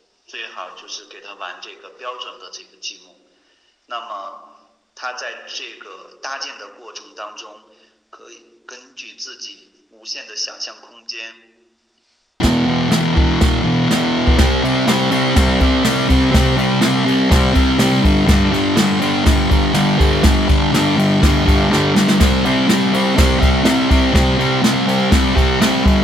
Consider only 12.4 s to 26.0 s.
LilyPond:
<<
  \new Staff \with { instrumentName = "Distorted electric guitar" } { \clef bass \time 4/4 \key c \lydian \tempo 4 = 123 <e, b, e>8 <b, e>8 <e, b, e>8 <b, e>4 <b, e>8 <e, b, e>4 | <c g c'>8 <c g c'>8 <c g c'>8 <c g c'>8 <c g c'>8 <c g c'>8 <c g c'>8 <c g c'>8 | <c g c'>8 <c g c'>8 <c g c'>8 <c g c'>8 <c g c'>8 <c g c'>8 <c g c'>8 <g, d g>8 | <g, d g>8 <g, d g>8 <g, d g>8 <g, d g>8 <g, d g>8 <g, d g>8 <g, d g>8 <g, d g>8 |
<g, d g>8 <g, d g>8 <g, d g>8 <g, d g>8 <g, d g>8 <g, d g>8 <g, d g>8 <g, d g>8 | <c g c'>8 <c g c'>8 <c g c'>8 <c g c'>8 <c g c'>8 <c g c'>8 <c g c'>8 <c g c'>8 | <c g c'>8 <c g c'>8 <c g c'>8 <c g c'>8 <c g c'>8 <c g c'>8 <c g c'>8 <g, d g>8 | }
  \new DrumStaff \with { instrumentName = "Drums" } \drummode { \time 4/4 <cymc bd sn>4 <cymc sn>8 bd8 <cymc bd sn>4 <cymc sn>8. bd16 | <cymc bd sn>8 cymr8 <cymr sn>8 cymr8 <bd cymr sn>8 <bd cymr>8 <cymr sn>8 <bd cymr>8 | <bd cymr sn>8 cymr8 <cymr sn>8 cymr8 <bd cymr sn>8 <bd cymr>8 <cymr sn>8 <bd cymr>8 | <cymc bd sn>8 cymr8 <cymr sn>8 cymr8 <bd cymr sn>8 <bd cymr>8 <cymr sn>8 <bd cymr>8 |
<bd cymr sn>8 <bd cymr>8 <cymr sn>8 cymr8 <bd cymr sn>8 <bd cymr>8 sn8 sn16 sn16 | <cymc bd cymr sn>8 cymr8 <cymr sn>8 cymr8 <bd cymr sn>8 <bd cymr>8 <cymr sn>8 <bd cymr>8 | <bd cymr sn>8 cymr8 <cymr sn>8 cymr8 <bd cymr sn>8 <bd cymr>8 <cymr sn>8 <bd cymr>8 | }
>>